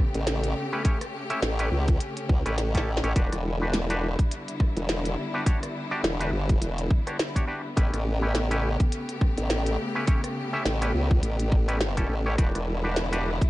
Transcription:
Already playing: C#3 A3 B3 G4
0.14 A1, closed hi-hat
0.27 snare, closed hi-hat
0.44 closed hi-hat
0.72 C#4 E4 G4 B4
0.85 C#4 E4 G4 C#5, kick, closed hi-hat
1.01 cross-stick, closed hi-hat
1.30 C#4 E4 G4 E5, closed hi-hat
1.42 A1, snare, closed hi-hat
1.59 C#4 E4 G4 B4, closed hi-hat
1.72 C#2
1.88 kick, closed hi-hat
2.00 closed hi-hat
2.17 closed hi-hat
2.29 C#2, kick
2.46 A1 C#4 E4 G4 B4, cross-stick, closed hi-hat
2.58 snare, closed hi-hat
2.75 C#4 E4 G4 A4, kick, snare, closed hi-hat
2.97 snare
3.04 A1 C#4 E4 G4 C#5, closed hi-hat
3.16 E1 D3 G3 B3 D4 E4 F#4 G4 B4, kick, closed hi-hat
3.32 E1, cross-stick, closed hi-hat
3.61 D4 F#4 G4 B4
3.73 snare, closed hi-hat
3.90 D4 F#4 G4 B4, closed hi-hat
4.19 kick, closed hi-hat
4.31 closed hi-hat
4.48 closed hi-hat
4.60 kick, cross-stick
4.76 E1, closed hi-hat
4.89 snare, closed hi-hat
5.05 closed hi-hat
5.34 D4 F#4 G4 B4
5.46 D4 F#4 G4 C#5, kick, closed hi-hat
5.63 cross-stick, closed hi-hat
5.91 D4 F#4 G4 D5
6.04 E1, snare, closed hi-hat
6.20 D4 F#4 G4 B4, closed hi-hat
6.32 G1
6.49 kick, closed hi-hat
6.61 E1, closed hi-hat
6.78 closed hi-hat
6.90 kick
7.07 D4 F#4 G4 C#5, cross-stick, closed hi-hat
7.19 snare, closed hi-hat
7.35 D4 F#4 G4 C#5, kick, closed hi-hat
7.47 D4 F#4 G4 B4
7.76 A1 C#3 A3 C#4 E4 G4 B4, kick, closed hi-hat
7.93 A1, cross-stick, closed hi-hat
8.22 C#4 E4 G4 B4
8.35 snare, closed hi-hat
8.51 C#4 E4 G4 B4, closed hi-hat
8.80 kick, closed hi-hat
8.92 closed hi-hat
9.09 closed hi-hat
9.21 kick, cross-stick
9.38 A1, closed hi-hat
9.50 snare, closed hi-hat
9.66 closed hi-hat
9.95 C#4 E4 G4 B4
10.07 C#4 E4 G4 C#5, kick, closed hi-hat
10.24 cross-stick, closed hi-hat
10.53 C#4 E4 G4 E5
10.65 A1, snare, closed hi-hat
10.82 C#4 E4 G4 B4, closed hi-hat
10.94 C#2
11.11 kick
11.23 A1, closed hi-hat
11.40 closed hi-hat
11.52 kick
11.68 C#4 E4 G4 B4, cross-stick, closed hi-hat
11.81 snare, closed hi-hat
11.97 C#4 E4 G4 A4, kick, closed hi-hat
12.09 A1
12.26 C#4 E4 G4 C#5
12.38 E1 D3 G3 D4 E4 F#4 G4 B4, kick, closed hi-hat
12.55 E1, cross-stick, closed hi-hat
12.84 D4 F#4 G4 B4
12.96 snare, closed hi-hat
13.12 D4 F#4 G4 B4, closed hi-hat
13.41 kick, closed hi-hat

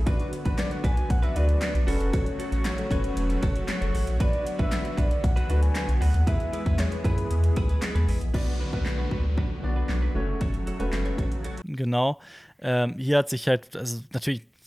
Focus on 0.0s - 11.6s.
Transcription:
0.06 B1 D3 F#3 B3 D4 F#4 B4, kick, closed hi-hat
0.20 closed hi-hat
0.32 B4, muted clean electric guitar stroke, closed hi-hat
0.45 A1 D4 F#4 B4, kick, closed hi-hat
0.58 D5, muted clean electric guitar stroke, snare, clap, closed hi-hat
0.71 F#5, muted clean electric guitar stroke, closed hi-hat
0.84 B1 D4 F#4 B4 G#5, kick, closed hi-hat
0.97 muted clean electric guitar stroke, closed hi-hat
1.10 B1 F#5, muted clean electric guitar stroke, kick, closed hi-hat
1.22 D4 F#4 B4 E5, closed hi-hat
1.35 D2 D4 F#4 B4 D5, closed hi-hat
1.48 muted clean electric guitar stroke, closed hi-hat
1.61 muted clean electric guitar stroke, snare, clap, closed hi-hat
1.74 B1, muted clean electric guitar stroke, closed hi-hat
1.87 F#1 C#3 A3 C#4 F#4 A4 B4 C#5, open hi-hat
2.00 F1, muted clean electric guitar stroke, closed hi-hat
2.13 F#1 F#4 A4 C#5, kick, closed hi-hat
2.26 muted clean electric guitar stroke, closed hi-hat
2.39 F#4 A4 C#5, closed hi-hat
2.52 A1 F#4 A4 C#5, closed hi-hat
2.65 snare, clap, closed hi-hat
2.78 F#4 A4, muted clean electric guitar stroke, closed hi-hat
2.91 F#1 C#4 F#4 A4 B4 C#5, kick, closed hi-hat
3.04 muted clean electric guitar stroke, closed hi-hat
3.17 E1, muted clean electric guitar stroke, closed hi-hat
3.29 muted clean electric guitar stroke, closed hi-hat
3.42 F#1 F#4 A4 C#5, kick, closed hi-hat
3.55 F#4 A4 C#5, closed hi-hat
3.68 C#5, snare, clap, closed hi-hat
3.81 F#1 F#4 A4 C#5, closed hi-hat
3.94 A1 F#4 A4 C#5, open hi-hat
4.07 A#1, closed hi-hat
4.20 B1 D3 B3 D4 F#4 B4 D5, kick, closed hi-hat
4.33 closed hi-hat
4.46 muted clean electric guitar stroke, closed hi-hat
4.59 A1 D4 F#4 B4 E5, kick, closed hi-hat
4.72 snare, clap, closed hi-hat
4.84 muted clean electric guitar stroke, closed hi-hat
4.91 E5
4.97 B1 D4 F#4 B4 D5, kick, closed hi-hat
5.11 muted clean electric guitar stroke, closed hi-hat
5.23 B1 F#5, muted clean electric guitar stroke, kick, closed hi-hat
5.36 D4 F#4 B4, closed hi-hat
5.49 D2 D4 F#4 B4, closed hi-hat
5.62 G#5, muted clean electric guitar stroke, closed hi-hat
5.75 muted clean electric guitar stroke, snare, clap, closed hi-hat
5.88 B1, muted clean electric guitar stroke, closed hi-hat
6.01 D2 D4 F#4 B4 F#5, open hi-hat
6.14 D#2, muted clean electric guitar stroke, closed hi-hat
6.27 E2 E3 E4 G#4 B4 E5, kick, closed hi-hat
6.40 muted clean electric guitar stroke, closed hi-hat
6.53 E4 G#4 B4, closed hi-hat
6.66 E2 E4 G#4 B4, kick, closed hi-hat
6.79 C#5, snare, clap, closed hi-hat
6.91 G#4 B4, muted clean electric guitar stroke, closed hi-hat
7.04 F#2 E4 G#4 B4, kick, closed hi-hat
7.18 muted clean electric guitar stroke, closed hi-hat
7.30 E2, muted clean electric guitar stroke, closed hi-hat
7.43 muted clean electric guitar stroke, closed hi-hat
7.56 D2 E4 G#4 B4, kick, closed hi-hat
7.69 E4 G#4 B4, closed hi-hat
7.82 muted clean electric guitar stroke, snare, clap, closed hi-hat
7.95 E2 E4 G#4 B4, closed hi-hat
8.08 A1 E4 G#4 B4, open hi-hat
8.21 A#1, muted clean electric guitar stroke, closed hi-hat
8.34 B1 F#3 B3 D4 F#4 B4 D5, kick, crash, downlifter
8.60 D4 F#4 B4
8.73 D2 B3 D4 F#4 B4, kick
8.86 B1, snare, clap
8.98 D4 F#4 B4
9.11 D2 D4 F#4 B4, kick
9.24 muted clean electric guitar stroke
9.37 D4 F#4 B4, kick
9.51 muted clean electric guitar stroke
9.63 B1 B3 D4 F#4 D5, muted clean electric guitar stroke
9.76 D4 F#4 B4
9.89 B1, muted clean electric guitar stroke, snare, clap
10.02 D4 F#4 B4
10.15 F#1 C#3 A3 C#4 F#4 C#5
10.28 muted clean electric guitar stroke
10.41 F#1 F#4 A4 C#5, kick, closed hi-hat
10.54 closed hi-hat
10.67 F#4 A4 C#5, closed hi-hat
10.79 E1 A3 C#4 F#4 A4 B4 C#5, closed hi-hat
10.93 F#1, muted clean electric guitar stroke, snare, clap, closed hi-hat
11.05 F#4 A4 C#5, closed hi-hat
11.18 A1 F#4 A4 C#5, kick, closed hi-hat
11.31 muted clean electric guitar stroke, closed hi-hat
11.44 F#4 A4 C#5, closed hi-hat
11.57 muted clean electric guitar stroke, closed hi-hat

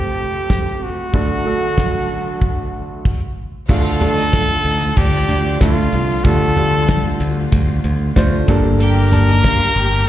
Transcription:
Already playing: F1 F2 C3 A3 C4 F4 G4 A4
0.50 kick, snare
0.83 F#4
1.13 D2 D3 F#3 A3 D4 F#4 A4, kick
1.45 A3 D4 F#4 A4
1.78 kick, snare
2.42 kick
3.05 kick, crash
3.69 D2 D3 F3 A3 D4 F4 A4 F5, kick, crash
4.01 A3 D4 F4 A4, closed hi-hat, floor tom
4.16 D#4 D#5
4.33 F4 F5, kick, snare, closed hi-hat
4.65 D2 D#4 D#5, closed hi-hat
4.97 D2 D4 G4 D5, kick, closed hi-hat
5.29 D2, closed hi-hat, floor tom
5.60 D2 A3 D4 F4 A4, kick, snare, closed hi-hat
5.77 closed hi-hat
5.93 C2, closed hi-hat
6.25 D2 D3 G3 A3 D4 F4 G4 A4, kick, closed hi-hat
6.56 A3 D4 F4 G4, closed hi-hat, floor tom
6.88 kick, snare, closed hi-hat
7.20 D2, closed hi-hat
7.52 D2, kick, closed hi-hat
7.84 D2, closed hi-hat
8.16 D2 A3 D4 F4 C5, kick, snare, closed hi-hat
8.48 G1 G2 G3 A#3 D4 G4 A4, kick, closed hi-hat
8.80 G4 A#4 G5, closed hi-hat
9.12 A#3 D4 G4 A5, closed hi-hat, floor tom
9.28 D#4 D#5
9.44 F4 F5, kick, snare, closed hi-hat
9.76 G1 G4 G5, closed hi-hat
9.92 closed hi-hat

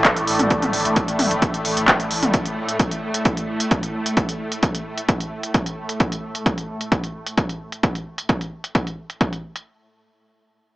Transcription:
Already playing: A2 A3 E4 A4 D5 A5
0.05 kick, clap, closed hi-hat
0.17 closed hi-hat
0.27 A1, open hi-hat
0.39 A1, closed hi-hat, mid tom
0.50 kick, closed hi-hat
0.62 closed hi-hat, mid tom
0.73 A1, open hi-hat
0.85 A1, closed hi-hat
0.96 kick, closed hi-hat
1.08 closed hi-hat
1.19 A1, open hi-hat, mid tom
1.31 A1, closed hi-hat
1.42 kick, closed hi-hat
1.54 closed hi-hat
1.65 A1, open hi-hat
1.77 A1, closed hi-hat
1.88 kick, clap, closed hi-hat
2.00 closed hi-hat
2.11 A1, open hi-hat
2.23 A1, closed hi-hat, mid tom
2.34 kick, closed hi-hat
2.46 closed hi-hat
2.69 closed hi-hat
2.79 kick, closed hi-hat
2.91 closed hi-hat
3.14 closed hi-hat
3.25 kick, closed hi-hat
3.37 closed hi-hat
3.60 closed hi-hat
3.71 kick, closed hi-hat
3.83 closed hi-hat
4.06 closed hi-hat
4.17 kick, closed hi-hat
4.29 closed hi-hat
4.52 closed hi-hat
4.63 kick, closed hi-hat
4.75 closed hi-hat
4.98 closed hi-hat
5.09 kick, closed hi-hat
5.21 closed hi-hat
5.43 closed hi-hat
5.54 kick, closed hi-hat
5.66 closed hi-hat
5.89 closed hi-hat
6.00 kick, closed hi-hat
6.12 closed hi-hat
6.35 closed hi-hat
6.46 kick, closed hi-hat
6.58 closed hi-hat
6.81 closed hi-hat
6.92 kick, closed hi-hat
7.04 closed hi-hat
7.27 closed hi-hat
7.37 kick, closed hi-hat
7.49 closed hi-hat
7.72 closed hi-hat
7.83 kick, closed hi-hat
7.95 closed hi-hat
8.18 closed hi-hat
8.29 kick, closed hi-hat
8.41 closed hi-hat
8.64 closed hi-hat
8.75 kick, closed hi-hat
8.87 closed hi-hat
9.10 closed hi-hat
9.21 kick, closed hi-hat
9.33 closed hi-hat
9.56 closed hi-hat

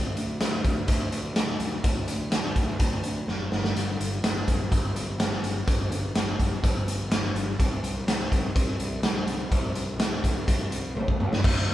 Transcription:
Already playing: D2
0.16 D2, closed hi-hat
0.41 D2, snare, closed hi-hat
0.64 D2, kick, closed hi-hat
0.88 D2, kick, closed hi-hat
1.12 D2, closed hi-hat
1.35 D2, snare, closed hi-hat
1.60 D2, closed hi-hat
1.84 D2, kick, closed hi-hat
2.08 D2, closed hi-hat
2.31 D2, snare, closed hi-hat
2.56 D2, kick, closed hi-hat
2.80 D2, kick, closed hi-hat
3.03 D2, closed hi-hat
3.27 F#1, snare
3.52 G1, snare
3.64 snare
3.76 G1, closed hi-hat
3.99 G1, closed hi-hat
4.23 G1, snare, closed hi-hat
4.48 G1, kick, closed hi-hat
4.72 G1, kick, closed hi-hat
4.94 G1, closed hi-hat
5.19 G1, snare, closed hi-hat
5.42 G1, closed hi-hat
5.67 G1, kick, closed hi-hat
5.90 G1, closed hi-hat
6.14 G1, snare, closed hi-hat
6.40 G1, kick, closed hi-hat
6.63 G1, kick, closed hi-hat
6.86 G1, closed hi-hat
7.10 G1, snare, closed hi-hat
7.34 G1, closed hi-hat
7.59 C2, kick, closed hi-hat
7.83 C2, closed hi-hat
8.07 C2, snare, closed hi-hat
8.32 C2, kick, closed hi-hat
8.55 C2, kick, closed hi-hat
8.80 C2, closed hi-hat
9.03 C2, snare, closed hi-hat
9.26 C2, closed hi-hat
9.51 C2, kick, closed hi-hat
9.74 C2, closed hi-hat
9.98 C2, snare, closed hi-hat
10.24 C2, kick, closed hi-hat
10.48 C2, kick, closed hi-hat
10.71 C2, closed hi-hat
10.95 C2, high tom
11.08 kick
11.20 C#2, mid tom
11.33 snare
11.44 D2, kick, crash
11.67 D2

